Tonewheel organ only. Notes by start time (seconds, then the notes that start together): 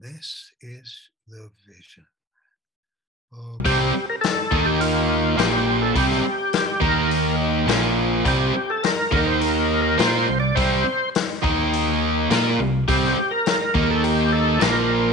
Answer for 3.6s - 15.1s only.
3.66 G4
4.10 A#4
4.21 A4
4.66 G4
4.81 F4
5.39 G4
5.82 A4
5.97 G4
6.83 A#4
8.28 G4
8.70 A4
8.83 A#4
9.26 C5
9.40 A#4
9.82 A#4
9.98 C5
10.40 D5
10.55 C5
12.88 G4
13.31 A#4
13.91 A4
14.03 G4
14.32 A4
14.62 A#4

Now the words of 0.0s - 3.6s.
This is the vision. Oh